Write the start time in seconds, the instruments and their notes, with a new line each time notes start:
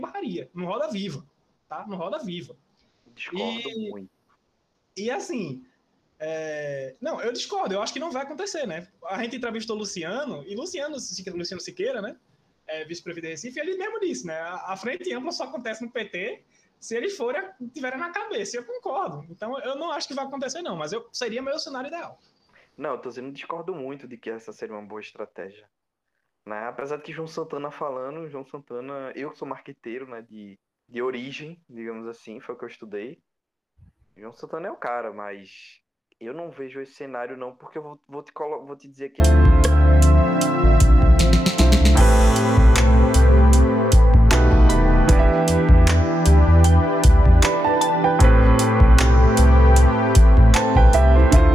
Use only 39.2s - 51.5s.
Already playing: sub bass D2, grand piano D3 A3 E4 F4 C5, analog synth pad D3 F3 C4 E5
39.24 closed hi-hat
39.45 kick
39.64 cross-stick, closed hi-hat
40.02 closed hi-hat
40.41 closed hi-hat
40.63 sub bass A1
40.80 sub bass B1, kick, closed hi-hat
41.02 sub bass C2, kick
41.19 sub bass A1, snare, closed hi-hat
41.33 snare
41.46 snare
41.58 sub bass B1, grand piano D3 A3 E4 F4 C5, snare, closed hi-hat
41.72 snare
41.80 sub bass C2
41.85 snare
41.95 sub bass A1, grand piano A2 A3 C4 G4, analog synth pad A3 C4 G4 B4, synth pluck G5, kick, closed hi-hat, crash
42.00 grand piano B4
42.36 closed hi-hat
42.57 sub bass B1, kick
42.76 clap, closed hi-hat
43.14 sub bass C2, closed hi-hat
43.53 closed hi-hat
43.92 sub bass A1, kick, closed hi-hat
44.14 sub bass A2, kick
44.31 sub bass B1, grand piano B2 A3 D#4 G4 B4, analog synth pad D#3 G4, clap, closed hi-hat
44.52 sub bass B1, kick
44.69 sub bass D#1, synth pluck B5, closed hi-hat
45.08 sub bass E1, grand piano E3 B3 D4 G4, analog synth pad E3 D4 B4, kick, closed hi-hat
45.12 grand piano D5
45.19 grand piano E5
45.48 sub bass E2, closed hi-hat
45.69 sub bass E2, kick
45.87 clap, closed hi-hat
46.26 sub bass D2, closed hi-hat
46.47 sub bass E2
46.64 synth pluck G5, closed hi-hat
47.04 sub bass D2, kick, closed hi-hat
47.26 sub bass E2, kick
47.42 grand piano D5 B5, clap, closed hi-hat
47.65 grand piano A5
47.81 synth pluck A5, closed hi-hat
48.04 grand piano B4 G5
48.19 sub bass A1, grand piano A2 A3 C4 G4, analog synth pad A3 C4 G4, kick, closed hi-hat
48.24 grand piano B4
48.59 closed hi-hat
48.80 sub bass B1, kick
48.98 clap, closed hi-hat
49.37 sub bass C2, closed hi-hat
49.76 closed hi-hat
50.15 sub bass A1, kick, closed hi-hat
50.37 sub bass A2, kick
50.54 grand piano C5 A5, synth pluck G5, clap, closed hi-hat
50.75 sub bass B1, grand piano B4 G5, kick
50.93 sub bass C2, grand piano G4 E5, closed hi-hat
51.16 grand piano E4 C5
51.31 sub bass D2, grand piano D3 A3 E4 F4, analog synth pad F3 D4 E5, kick, closed hi-hat
51.36 grand piano C5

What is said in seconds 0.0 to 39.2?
barraria. No Roda Viva. Tá? No Roda Viva. Discordo e, muito. E assim. É... Não, eu discordo, eu acho que não vai acontecer, né? A gente entrevistou o Luciano, e Luciano, Luciano Siqueira, né? É, vice-prefeito de Recife, ele mesmo disse, né? A frente ampla só acontece no PT se eles forem, tiverem na cabeça. Eu concordo. Então, eu não acho que vai acontecer, não, mas eu, seria meu cenário ideal. Não, eu tô dizendo, discordo muito de que essa seria uma boa estratégia. Né? Apesar de que João Santana falando, João Santana, eu sou marqueteiro, né, de, de origem, digamos assim, foi o que eu estudei. João Santana é o cara, mas eu não vejo esse cenário não, porque eu vou, vou, te, vou te dizer que